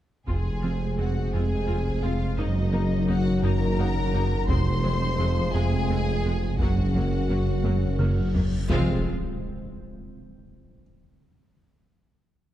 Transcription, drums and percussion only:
0.27 taiko medium
1.86 taiko soft
4.48 taiko medium
6.59 taiko medium
6.94 taiko low soft
7.64 taiko high medium
7.99 taiko mid medium
8.34 taiko low medium
8.70 taiko loud

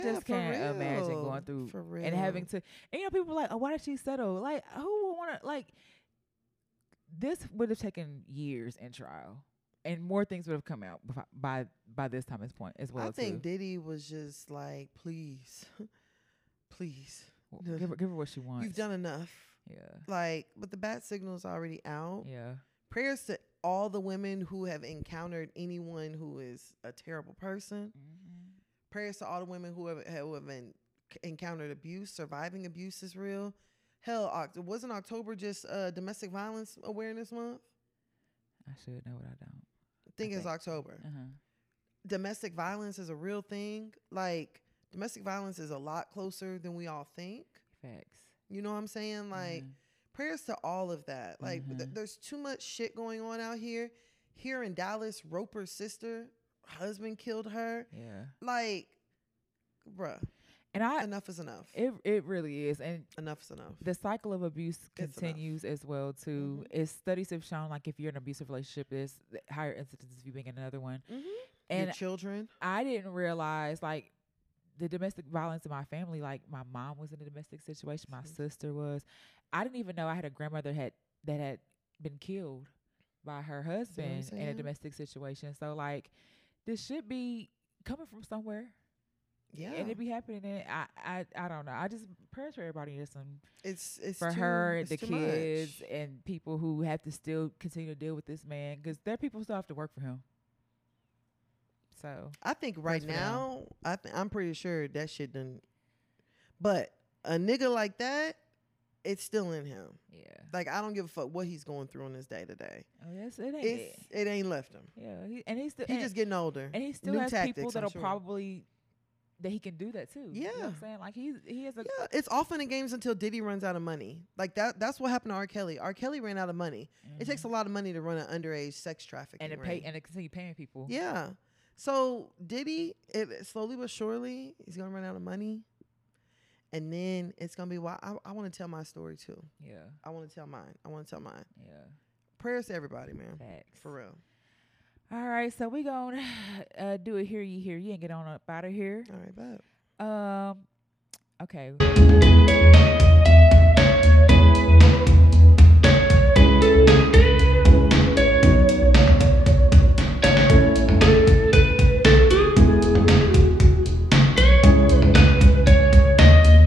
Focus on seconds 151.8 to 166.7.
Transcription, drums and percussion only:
151.96 kick medium
151.96 closed hi-hat medium
152.09 mid tom medium
152.22 kick loud
152.22 closed hi-hat medium
152.48 closed hi-hat medium
152.74 snare loud
152.74 closed hi-hat medium
153.00 kick medium
153.00 closed hi-hat medium
153.26 closed hi-hat medium
153.51 kick medium
153.51 closed hi-hat medium
153.51 mid tom medium
153.77 snare loud
153.77 closed hi-hat medium
154.03 closed hi-hat medium
154.29 kick loud
154.29 closed hi-hat medium
154.55 closed hi-hat medium
154.80 snare loud
154.80 closed hi-hat medium
155.07 kick medium
155.07 closed hi-hat medium
155.33 closed hi-hat medium
155.58 kick medium
155.58 closed hi-hat medium
155.58 mid tom medium
155.84 snare loud
155.84 closed hi-hat medium
156.10 kick medium
156.10 closed hi-hat medium
156.36 kick loud
156.36 closed hi-hat medium
156.62 closed hi-hat medium
156.87 snare loud
156.87 closed hi-hat medium
157.14 kick medium
157.14 closed hi-hat medium
157.39 closed hi-hat medium
157.65 kick medium
157.65 closed hi-hat medium
157.65 mid tom medium
157.91 snare loud
157.91 closed hi-hat medium
158.17 closed hi-hat medium
158.43 kick loud
158.43 closed hi-hat medium
158.69 closed hi-hat medium
158.94 snare loud
158.94 closed hi-hat medium
159.08 mid tom medium
159.20 kick medium
159.20 closed hi-hat medium
159.46 kick medium
159.46 closed hi-hat medium
159.72 kick medium
159.72 closed hi-hat medium
159.72 mid tom medium
159.98 snare medium
159.98 closed hi-hat medium
160.24 snare medium
160.24 closed hi-hat medium
160.37 snare medium
160.50 kick loud
160.50 closed hi-hat medium
160.76 closed hi-hat medium
160.89 mid tom medium
161.01 snare loud
161.01 closed hi-hat medium
161.27 kick medium
161.27 closed hi-hat medium
161.53 kick medium
161.53 closed hi-hat medium
161.79 kick medium
161.79 closed hi-hat medium
162.05 snare loud
162.05 closed hi-hat medium
162.31 closed hi-hat medium
162.57 kick loud
162.57 closed hi-hat medium
162.82 closed hi-hat medium
162.95 mid tom medium
163.08 snare loud
163.08 closed hi-hat medium
163.34 kick medium
163.34 closed hi-hat medium
163.60 kick medium
163.60 closed hi-hat medium
163.86 closed hi-hat medium
164.12 snare loud
164.12 closed hi-hat medium
164.38 closed hi-hat medium
164.64 kick loud
164.64 closed hi-hat medium
164.89 closed hi-hat medium
165.02 mid tom medium
165.15 snare loud
165.15 closed hi-hat medium
165.41 kick medium
165.41 closed hi-hat medium
165.67 kick medium
165.67 closed hi-hat medium
165.93 kick medium
165.93 closed hi-hat medium
166.19 snare loud
166.19 closed hi-hat medium
166.45 closed hi-hat medium

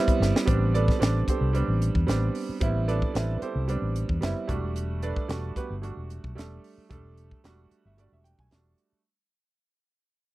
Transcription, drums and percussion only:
0.08 kick medium
0.08 closed hi-hat soft
0.22 snare medium
0.36 snare medium
0.48 kick loud
0.48 closed hi-hat medium
0.75 closed hi-hat medium
0.88 kick medium
0.88 snare soft
1.02 snare loud
1.02 closed hi-hat medium
1.28 kick medium
1.28 closed hi-hat medium
1.55 closed hi-hat medium
1.82 closed hi-hat medium
1.95 kick medium
2.08 snare medium
2.08 closed hi-hat medium
2.35 open hi-hat medium
2.61 kick loud
2.61 closed hi-hat medium
2.89 closed hi-hat soft
3.02 kick medium
3.15 snare loud
3.15 closed hi-hat medium
3.42 closed hi-hat medium
3.69 closed hi-hat medium
3.96 closed hi-hat medium
4.09 kick medium
4.22 snare medium
4.22 closed hi-hat medium
4.49 kick medium
4.49 closed hi-hat soft
4.76 closed hi-hat medium
5.02 closed hi-hat medium
5.16 kick medium
5.29 snare loud
5.29 closed hi-hat medium
5.56 kick medium
5.56 closed hi-hat soft
5.83 closed hi-hat medium
6.10 closed hi-hat medium
6.24 kick medium
6.38 snare medium
6.38 closed hi-hat medium
6.64 open hi-hat medium
6.91 kick medium
6.91 closed hi-hat medium
7.17 closed hi-hat soft
7.31 kick medium
7.44 snare medium
7.44 closed hi-hat medium
7.71 closed hi-hat soft
7.98 closed hi-hat medium
8.25 closed hi-hat medium
8.39 kick medium
8.51 snare medium
8.51 closed hi-hat medium
8.78 closed hi-hat soft

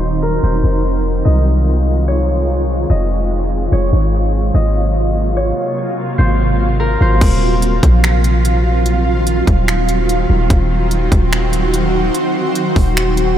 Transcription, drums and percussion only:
7.21 kick loud
7.21 closed hi-hat medium
7.21 crash medium
7.62 closed hi-hat medium
7.83 kick medium
7.83 closed hi-hat medium
8.04 finger snap loud
8.04 closed hi-hat medium
8.24 closed hi-hat medium
8.45 closed hi-hat medium
8.86 closed hi-hat medium
9.27 closed hi-hat medium
9.47 kick medium
9.47 closed hi-hat medium
9.68 finger snap loud
9.68 closed hi-hat medium
9.89 closed hi-hat medium
10.09 closed hi-hat medium
10.50 kick loud
10.50 closed hi-hat medium
10.91 closed hi-hat medium
11.12 kick loud
11.12 closed hi-hat medium
11.32 finger snap loud
11.32 closed hi-hat medium
11.53 closed hi-hat medium
11.74 closed hi-hat medium
12.14 closed hi-hat medium
12.55 closed hi-hat medium
12.76 kick medium
12.76 open hi-hat medium
12.97 finger snap loud
12.97 closed hi-hat medium
13.17 closed hi-hat medium

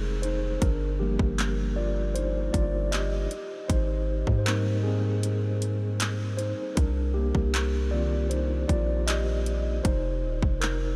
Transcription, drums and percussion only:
0.23 closed hi-hat medium
0.62 kick loud
0.62 closed hi-hat medium
1.19 kick medium
1.39 clap loud
1.39 closed hi-hat medium
2.16 closed hi-hat medium
2.54 kick medium
2.54 closed hi-hat medium
2.93 clap loud
2.93 closed hi-hat medium
3.31 closed hi-hat medium
3.70 kick loud
3.70 closed hi-hat medium
4.27 kick medium
4.46 clap loud
4.46 closed hi-hat medium
5.23 closed hi-hat medium
5.62 closed hi-hat medium
6.00 clap loud
6.00 closed hi-hat medium
6.39 closed hi-hat medium
6.77 kick loud
6.77 closed hi-hat medium
7.35 kick medium
7.54 clap loud
7.54 closed hi-hat medium
8.31 closed hi-hat medium
8.69 kick medium
8.69 closed hi-hat medium
9.08 clap loud
9.08 closed hi-hat medium
9.46 closed hi-hat medium
9.85 kick loud
9.85 closed hi-hat medium
10.42 kick medium
10.62 clap loud
10.62 closed hi-hat medium

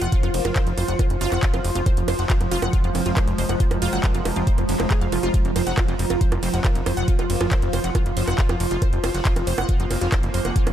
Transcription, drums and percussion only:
0.01 closed hi-hat medium
0.12 kick loud
0.12 closed hi-hat medium
0.23 closed hi-hat medium
0.23 high bongo soft
0.34 open hi-hat loud
0.34 ride medium
0.45 closed hi-hat medium
0.45 high bongo medium
0.56 kick loud
0.56 clap loud
0.56 closed hi-hat loud
0.67 closed hi-hat medium
0.78 open hi-hat loud
0.78 ride medium
0.78 high bongo soft
0.88 closed hi-hat medium
0.99 kick loud
0.99 closed hi-hat loud
0.99 high bongo medium
1.10 closed hi-hat medium
1.21 open hi-hat loud
1.21 ride medium
1.32 clap soft
1.32 closed hi-hat medium
1.32 high bongo soft
1.43 kick loud
1.43 clap loud
1.43 closed hi-hat medium
1.54 closed hi-hat medium
1.54 high bongo medium
1.65 open hi-hat loud
1.65 ride medium
1.75 closed hi-hat medium
1.86 kick loud
1.86 closed hi-hat medium
1.86 high bongo soft
1.97 closed hi-hat medium
2.08 open hi-hat loud
2.08 ride medium
2.08 high bongo medium
2.19 closed hi-hat soft
2.30 kick loud
2.30 clap loud
2.30 closed hi-hat medium
2.41 closed hi-hat medium
2.41 high bongo soft
2.51 open hi-hat loud
2.51 ride medium
2.62 closed hi-hat medium
2.62 high bongo medium
2.73 kick loud
2.73 closed hi-hat medium
2.84 closed hi-hat medium
2.95 open hi-hat loud
2.95 ride medium
2.95 high bongo soft
3.06 closed hi-hat soft
3.17 kick loud
3.17 clap loud
3.17 closed hi-hat medium
3.17 high bongo medium
3.28 closed hi-hat medium
3.38 open hi-hat loud
3.38 ride medium
3.49 closed hi-hat medium
3.49 high bongo soft
3.60 kick loud
3.60 closed hi-hat medium
3.71 closed hi-hat medium
3.71 high bongo medium
3.82 open hi-hat loud
3.82 ride medium
3.93 closed hi-hat soft
4.04 kick loud
4.04 clap loud
4.04 closed hi-hat medium
4.04 high bongo soft
4.15 closed hi-hat medium
4.25 open hi-hat loud
4.25 ride medium
4.25 high bongo medium
4.36 closed hi-hat medium
4.47 kick loud
4.47 closed hi-hat medium
4.58 closed hi-hat medium
4.58 high bongo soft
4.69 open hi-hat loud
4.69 ride medium
4.80 clap soft
4.80 closed hi-hat medium
4.80 high bongo medium
4.91 kick loud
4.91 clap loud
4.91 closed hi-hat medium
5.01 closed hi-hat medium
5.12 open hi-hat loud
5.12 ride medium
5.12 high bongo soft
5.23 closed hi-hat soft
5.34 kick loud
5.34 closed hi-hat medium
5.45 closed hi-hat medium
5.56 open hi-hat loud
5.56 ride medium
5.56 high bongo soft
5.67 closed hi-hat soft
5.78 kick loud
5.78 clap loud
5.78 closed hi-hat medium
5.78 high bongo medium
5.88 closed hi-hat medium
5.99 open hi-hat loud
5.99 ride medium
6.10 closed hi-hat medium
6.10 high bongo soft
6.21 kick loud
6.21 closed hi-hat medium
6.32 closed hi-hat medium
6.32 high bongo medium
6.43 open hi-hat loud
6.43 ride medium
6.54 closed hi-hat soft
6.64 kick loud
6.64 clap loud
6.64 closed hi-hat medium
6.64 high bongo soft
6.75 closed hi-hat soft
6.86 open hi-hat loud
6.86 ride medium
6.86 high bongo medium
6.97 closed hi-hat medium
7.08 kick loud
7.08 closed hi-hat medium
7.19 closed hi-hat medium
7.19 high bongo soft
7.30 open hi-hat loud
7.30 ride medium
7.41 closed hi-hat soft
7.41 high bongo medium
7.51 kick loud
7.51 clap loud
7.51 closed hi-hat medium
7.62 closed hi-hat medium
7.73 open hi-hat loud
7.73 ride medium
7.73 high bongo soft
7.84 closed hi-hat medium
7.95 kick loud
7.95 closed hi-hat loud
7.95 high bongo medium
8.06 closed hi-hat medium
8.17 open hi-hat loud
8.17 ride medium
8.28 clap soft
8.28 closed hi-hat medium
8.28 high bongo soft
8.38 kick loud
8.38 clap loud
8.38 closed hi-hat medium
8.49 closed hi-hat medium
8.49 high bongo medium
8.60 open hi-hat loud
8.60 ride medium
8.71 closed hi-hat medium
8.82 kick loud
8.82 closed hi-hat loud
8.82 high bongo soft
8.93 closed hi-hat medium
9.04 open hi-hat loud
9.04 ride medium
9.04 high bongo medium
9.14 closed hi-hat medium
9.25 kick loud
9.25 clap loud
9.25 closed hi-hat medium
9.36 closed hi-hat medium
9.36 high bongo soft
9.47 open hi-hat loud
9.47 ride medium
9.58 closed hi-hat medium
9.58 high bongo medium
9.69 kick loud
9.69 closed hi-hat loud
9.80 closed hi-hat medium
9.91 open hi-hat loud
9.91 ride medium
9.91 high bongo soft
10.01 closed hi-hat medium
10.12 kick loud
10.12 clap loud
10.12 closed hi-hat medium
10.12 high bongo medium
10.23 closed hi-hat medium
10.34 open hi-hat loud
10.34 ride medium
10.45 closed hi-hat medium
10.45 high bongo soft
10.56 kick loud
10.56 closed hi-hat loud
10.67 closed hi-hat medium
10.67 high bongo medium

